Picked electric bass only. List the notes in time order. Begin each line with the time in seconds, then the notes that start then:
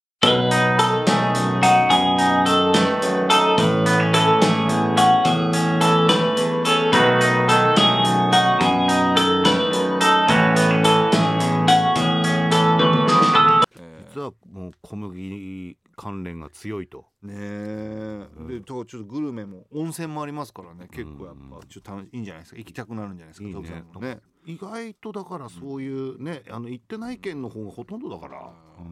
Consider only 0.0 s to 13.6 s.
0.23 B1
1.07 B1
1.91 F#2
3.58 A1
4.42 A1
5.25 E2
6.93 B1
7.77 B1
8.61 F#2
10.29 A1
11.13 A1
11.96 E2